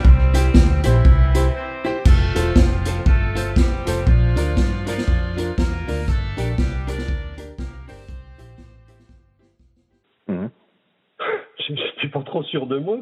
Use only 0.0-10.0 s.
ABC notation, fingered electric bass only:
X:1
M:4/4
L:1/8
Q:"Swing" 1/4=119
K:F
V:1 name="Fingered electric bass" clef=bass
C,,2 D,, B,,, C,,2 z2 | F,,, E,,, F,,,2 G,,,2 F,,, F,,, | B,,, D,, G,,2 F,,2 E,, D,, | G,,, B,,, C,,2 D,,2 C,, G,,, |
C,, B,,, z2 G,,,2 E,,, G,,, |]